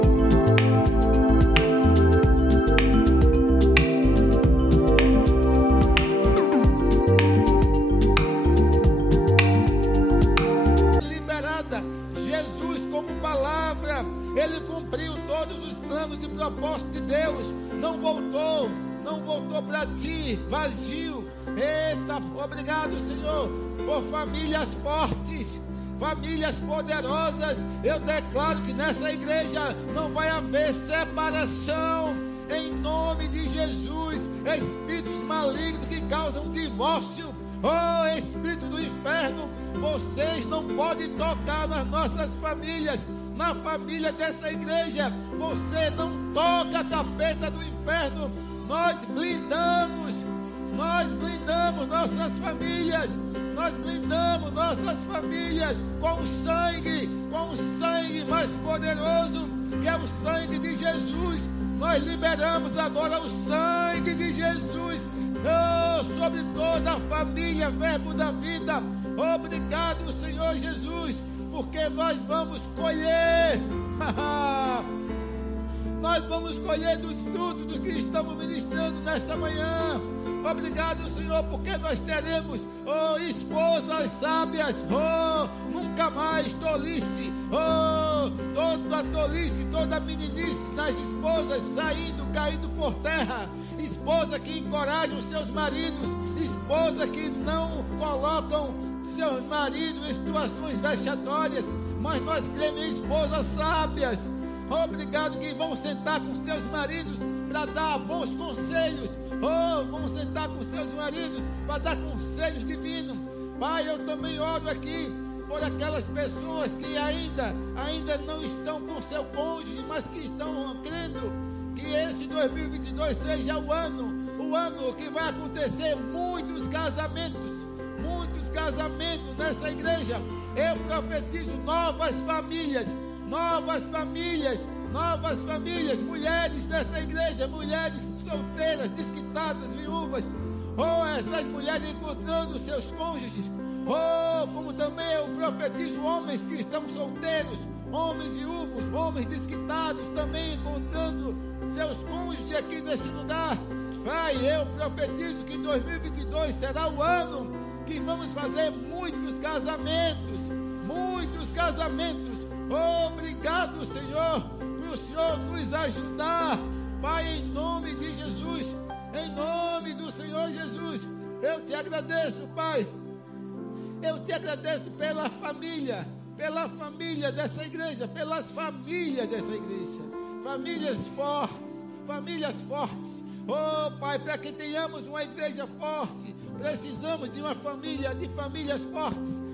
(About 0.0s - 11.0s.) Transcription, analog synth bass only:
X:1
M:4/4
L:1/16
Q:"Swing 16ths" 1/4=109
K:Cmix
V:1 name="Analog synth bass" clef=bass
A,,,2 z A,,2 z A,,,2 z A,,,2 z2 E,,2 z | C,,2 z G,,,2 z C,,2 z C,,2 z2 G,,,2 z | C,,2 z G,,,2 z C,,2 z C,,2 z2 B,,, z2 | G,,,2 z G,,2 z G,,,2 z G,,,2 z2 D,,2 z |
G,,,2 z G,,2 z G,,,2 z G,,,2 z2 D,,2 z |]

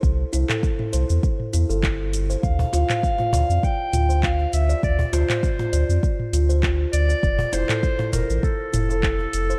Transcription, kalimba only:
X:1
M:4/4
L:1/16
Q:"Swing 16ths" 1/4=100
K:Dm
V:1 name="Kalimba"
c2 E A2 E c z3 E A E z2 c | z2 F c2 F d z3 F c F z2 d- | d2 F c2 F d z3 F c F z2 d | z2 E A2 E c z3 E A E z2 c |]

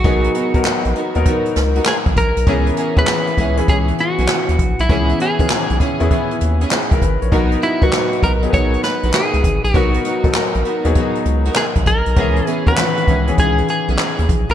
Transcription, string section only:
X:1
M:4/4
L:1/16
Q:"Swing 16ths" 1/4=99
K:B
V:1 name="String section"
[B,DFA] z [B,DFA] z3 [B,DFA] z [B,DFA] z2 [B,DFA] z4 | [B,CEG] z [B,CEG] z3 [B,CEG] z [B,CEG] z2 [B,CEG] z4 | [B,CEG] z [B,CEG] z3 [B,CEG] z [B,CEG] z2 [B,CEG] z4 | [B,DFA] z [B,DFA] z3 [B,DFA] z [B,DFA] z2 [B,DFA] z4 |
[B,DFA] z [B,DFA] z3 [B,DFA] z [B,DFA] z2 [B,DFA] z4 | [B,CEG] z [B,CEG] z3 [B,CEG] z [B,CEG] z2 [B,CEG] z4 |]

